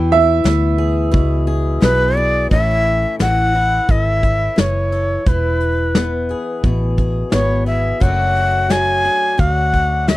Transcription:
Already playing: fingered electric bass E2, steel-string acoustic guitar E3 E4
0.12 upright piano E5
0.44 fingered electric bass D2, steel-string acoustic guitar B3, snare, open hi-hat
0.78 steel-string acoustic guitar G#4
1.11 fingered electric bass C#2, steel-string acoustic guitar B2 G#4, kick, open hi-hat
1.47 steel-string acoustic guitar G#4
1.81 fingered electric bass B1, steel-string acoustic guitar B3, shakuhachi B4, snare
2.17 steel-string acoustic guitar G#4, shakuhachi D5
2.51 fingered electric bass A1, steel-string acoustic guitar A2 E3 C#4 E4 A4, shakuhachi E5, kick, closed hi-hat
2.86 closed hi-hat
3.19 fingered electric bass A1, steel-string acoustic guitar E3, shakuhachi F#5, snare, closed hi-hat
3.55 steel-string acoustic guitar E4, closed hi-hat
3.88 fingered electric bass G#1, steel-string acoustic guitar A4, shakuhachi E5, kick, closed hi-hat
4.23 steel-string acoustic guitar E4, kick, closed hi-hat
4.56 fingered electric bass F#1, steel-string acoustic guitar E3, shakuhachi C#5, snare, closed hi-hat
4.92 steel-string acoustic guitar A4, closed hi-hat
5.26 fingered electric bass E1, steel-string acoustic guitar E3 E4, shakuhachi B4, kick, closed hi-hat
5.60 closed hi-hat
5.95 steel-string acoustic guitar B3, snare, closed hi-hat
6.29 steel-string acoustic guitar G#4, closed hi-hat
6.63 fingered electric bass A1, steel-string acoustic guitar B2 G#4, kick, closed hi-hat
6.97 steel-string acoustic guitar G#4, kick, closed hi-hat
7.31 fingered electric bass G#1, steel-string acoustic guitar B3, shakuhachi C#5, snare, closed hi-hat
7.66 steel-string acoustic guitar G#4, shakuhachi E5, closed hi-hat
8.00 fingered electric bass F#1, steel-string acoustic guitar F#2 F#3 A3 D4 F#4, shakuhachi F#5, kick, closed hi-hat
8.36 closed hi-hat
8.70 steel-string acoustic guitar F#3, shakuhachi G#5, snare, closed hi-hat
9.05 steel-string acoustic guitar D4, closed hi-hat
9.38 fingered electric bass D2, steel-string acoustic guitar F#2 F#4, shakuhachi F#5, kick, closed hi-hat
9.74 steel-string acoustic guitar D4, kick, closed hi-hat
10.08 steel-string acoustic guitar F#3, shakuhachi E5, snare, closed hi-hat

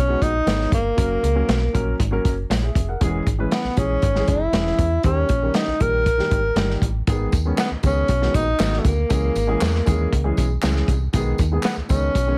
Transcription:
Already playing: fm bass B1, tenor saxophone C#4
0.08 grand piano G#3 B3 D#4 F#4
0.22 fm bass A#1, tenor saxophone D#4, kick, closed hi-hat
0.46 fm bass G#1, grand piano G#3 B3 D#4 C#5, snare, closed hi-hat
0.61 snare
0.72 fm bass G1, tenor saxophone A#3, kick, closed hi-hat
0.96 fm bass F#1, grand piano F#3 A#3 C#4 A#4, kick, closed hi-hat
1.23 fm bass C#2, closed hi-hat
1.35 grand piano F#3 A#3 C#4 A#4
1.49 fm bass B1, snare, closed hi-hat
1.73 fm bass A#1, grand piano F#3 A#3 C#4 A#4, kick, closed hi-hat
1.99 fm bass G#1, kick, closed hi-hat
2.11 grand piano F#3 A#3 C#4 A#4
2.25 fm bass F#1, kick, closed hi-hat
2.50 fm bass A#1, grand piano E4 C#5, snare, closed hi-hat
2.63 grand piano G#4 E5
2.75 fm bass F1, kick, closed hi-hat
2.89 grand piano A#4 F#5
3.01 fm bass E1, grand piano E3 G#3 C#4 G#4, kick, closed hi-hat
3.26 fm bass G#1, kick, closed hi-hat
3.38 grand piano E3 G#3 C#4 B4
3.52 tenor saxophone B3, snare, closed hi-hat
3.65 fm bass A#1, snare
3.76 fm bass A#1, grand piano E3 G#3 C#4 G#4, tenor saxophone C#4, kick, closed hi-hat
4.02 fm bass G#1, kick, closed hi-hat
4.15 grand piano E3 G#3 C#4 G#4, snare
4.28 fm bass F#1, tenor saxophone E4, kick, closed hi-hat
4.53 fm bass E1, grand piano E3 G#3 C#4 G#4, snare, closed hi-hat
4.67 snare
4.78 fm bass E2, kick, closed hi-hat
5.03 fm bass D#2, grand piano D#3 G3 A#3 G4, tenor saxophone C#4, kick, closed hi-hat
5.29 fm bass A#1, kick, closed hi-hat
5.42 grand piano D#3 G3 A#3 C#4
5.54 tenor saxophone D#4, snare, closed hi-hat
5.67 fm bass A#1, snare
5.80 fm bass A#1, grand piano D#3 G3 A#3 A#4, tenor saxophone A#4, kick, closed hi-hat
6.06 kick, closed hi-hat
6.18 grand piano D#3 G3 A#3 G4, snare
6.31 fm bass G#1, kick, closed hi-hat
6.55 fm bass G1, grand piano D#3 G3 A#3 A#4, snare, closed hi-hat
6.70 snare
6.82 fm bass A1, kick, closed hi-hat
7.07 fm bass G#1, grand piano D#3 G#3 B3 G#4, kick, closed hi-hat, tambourine
7.32 fm bass D#2, kick, closed hi-hat, tambourine
7.45 grand piano D#3 G#3 B3 C#4
7.57 tenor saxophone B3, snare, clap, closed hi-hat, tambourine
7.71 fm bass C#2
7.82 fm bass C#2, grand piano D#3 G#3 B3 G#4, tenor saxophone C#4, kick, closed hi-hat, tambourine
8.08 fm bass B1, kick, closed hi-hat
8.21 grand piano D#3 G#3 B3 F#4, snare
8.34 fm bass A#1, tenor saxophone D#4, kick, closed hi-hat, tambourine
8.59 fm bass G#1, grand piano D#3 G#3 B3 F#4, snare, clap, closed hi-hat, tambourine
8.73 snare
8.79 tenor saxophone A3
8.85 fm bass D2, tenor saxophone A#3, kick, closed hi-hat, tambourine
9.09 fm bass C#2, grand piano E3 G#3 C#4 G#4, kick, closed hi-hat, tambourine
9.35 fm bass G#1, closed hi-hat, tambourine
9.47 grand piano E3 G#3 C#4 G#4
9.61 fm bass E2, snare, clap, closed hi-hat, tambourine
9.75 snare
9.85 fm bass D#2, grand piano E3 G#3 C#4 G#4, kick, closed hi-hat, tambourine
10.13 fm bass C#2, kick, closed hi-hat
10.24 grand piano E3 G#3 C#4 G#4
10.37 fm bass B1, kick, closed hi-hat, tambourine
10.62 fm bass C#2, grand piano E3 G#3 C#4 G#4, snare, clap, closed hi-hat, tambourine
10.76 snare
10.88 fm bass C2, kick, closed hi-hat, tambourine
11.13 fm bass B1, grand piano D#3 G#3 B3 G#4, kick, closed hi-hat, tambourine
11.38 fm bass D#2, kick, closed hi-hat, tambourine
11.51 grand piano D#3 G#3 B3 G#4
11.63 tenor saxophone B3, snare, clap, closed hi-hat, tambourine
11.77 fm bass C#2
11.89 fm bass C#2, grand piano D#3 G#3 B3 D#4, tenor saxophone C#4, kick, closed hi-hat, tambourine
12.15 fm bass B1, kick, closed hi-hat, tambourine
12.27 grand piano D#3 G#3 B3 C#4

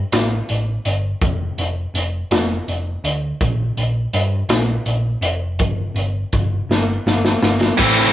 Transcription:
0.12 picked electric bass A1, snare, closed hi-hat
0.49 picked electric bass A1, closed hi-hat
0.85 picked electric bass G1, closed hi-hat
1.21 picked electric bass F1, kick, closed hi-hat
1.57 picked electric bass F1, closed hi-hat
1.94 picked electric bass F1, closed hi-hat
2.31 picked electric bass F1, snare, closed hi-hat
2.68 picked electric bass F1, closed hi-hat
3.04 picked electric bass D2, closed hi-hat
3.41 picked electric bass A#1, kick, closed hi-hat
3.77 picked electric bass A#1, closed hi-hat
4.13 picked electric bass G2, closed hi-hat
4.49 picked electric bass A#1, snare, closed hi-hat
4.86 picked electric bass A#1, closed hi-hat
5.21 picked electric bass F1, closed hi-hat
5.59 picked electric bass G1, kick, closed hi-hat
5.94 picked electric bass G1, closed hi-hat
6.33 picked electric bass G1, kick, closed hi-hat
6.69 picked electric bass G1, snare
7.06 picked electric bass G1, snare
7.25 snare
7.42 picked electric bass G1, snare
7.61 snare
7.78 picked electric bass A1, distorted electric guitar A2 E3 A3 C4 E4, kick, crash

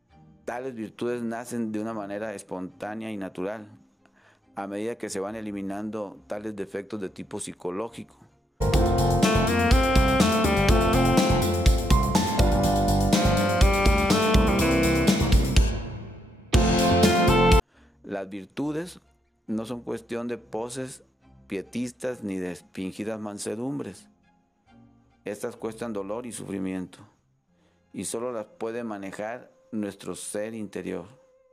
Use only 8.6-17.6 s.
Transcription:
Already playing: grand piano A4 A#4 C5
8.62 closed hi-hat
8.72 slap bass F1, grand piano F3 A3 C4 E4, kick, closed hi-hat, tambourine
8.81 grand piano F4
8.86 closed hi-hat, tambourine
8.98 slap bass F1, closed hi-hat, tambourine
9.10 closed hi-hat
9.23 alto saxophone A3, snare, tambourine
9.34 slap bass F1, closed hi-hat
9.46 slap bass F2, alto saxophone A#3, closed hi-hat, tambourine
9.59 closed hi-hat
9.71 alto saxophone C4, kick, closed hi-hat, tambourine
9.83 closed hi-hat
9.95 slap bass C2, kick, closed hi-hat, tambourine
10.08 closed hi-hat, tambourine
10.20 slap bass F2, alto saxophone A3, snare, tambourine
10.32 closed hi-hat
10.44 slap bass D2, alto saxophone G3, closed hi-hat, tambourine
10.56 slap bass G1, closed hi-hat, tambourine
10.67 slap bass F1, grand piano F3 A3 C4 F4, alto saxophone A3, kick, closed hi-hat, tambourine
10.80 closed hi-hat, tambourine
10.93 slap bass F1, alto saxophone C4, closed hi-hat, tambourine
11.05 closed hi-hat
11.17 snare, tambourine
11.29 slap bass F1, closed hi-hat
11.41 slap bass F2, closed hi-hat, tambourine
11.54 closed hi-hat
11.66 kick, closed hi-hat, tambourine
11.78 closed hi-hat
11.90 slap bass C2, grand piano C6, kick, closed hi-hat, tambourine
12.03 closed hi-hat
12.14 slap bass F2, grand piano A5, snare, tambourine
12.27 closed hi-hat
12.38 slap bass G1, grand piano G3 B3 D4 F4 F5, kick, closed hi-hat, tambourine
12.51 slap bass F1, closed hi-hat, tambourine
12.63 slap bass G1, closed hi-hat, tambourine
12.76 closed hi-hat, tambourine
12.87 slap bass G1, closed hi-hat, tambourine
13.00 closed hi-hat
13.13 alto saxophone F3, snare, tambourine
13.24 slap bass G1, closed hi-hat
13.36 slap bass G2, closed hi-hat, tambourine
13.49 closed hi-hat
13.61 alto saxophone G3, kick, closed hi-hat, tambourine
13.73 closed hi-hat, tambourine
13.85 slap bass D2, kick, closed hi-hat, tambourine
13.97 closed hi-hat, tambourine
14.10 slap bass G2, alto saxophone A3, snare, tambourine
14.22 closed hi-hat
14.33 slap bass C2, grand piano G3 A#3 C4 E4, kick, closed hi-hat, tambourine
14.47 slap bass A#1, alto saxophone G3, closed hi-hat
14.59 slap bass C2, alto saxophone E3, closed hi-hat, tambourine
14.71 closed hi-hat
14.83 slap bass C2, closed hi-hat, tambourine
14.95 closed hi-hat
15.07 snare, tambourine
15.20 slap bass C2, closed hi-hat
15.32 slap bass C3, kick, closed hi-hat, tambourine
15.45 closed hi-hat
15.56 kick, crash
16.53 slap bass F1, overdriven electric guitar F3 C4 F4, grand piano F3 A3 C4 F4, analog polysynth A3 F4 C5, analog synth pad A4 C5 F5 C6, kick, crash, tambourine
16.66 tambourine
16.79 closed hi-hat, tambourine
16.91 slap bass F2
17.03 alto saxophone F4, snare, closed hi-hat, tambourine
17.15 closed hi-hat
17.27 slap bass F1, alto saxophone A4, closed hi-hat, tambourine
17.51 overdriven electric guitar F3 C4 F4, kick, closed hi-hat, tambourine

